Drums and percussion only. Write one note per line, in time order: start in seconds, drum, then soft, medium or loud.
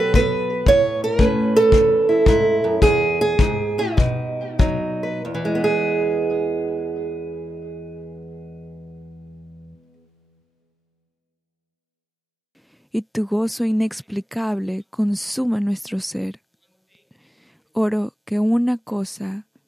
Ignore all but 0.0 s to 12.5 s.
0.14 kick medium
0.67 kick medium
1.19 kick medium
1.72 kick medium
2.26 kick medium
2.82 kick medium
3.39 kick medium
3.98 kick medium
4.59 kick medium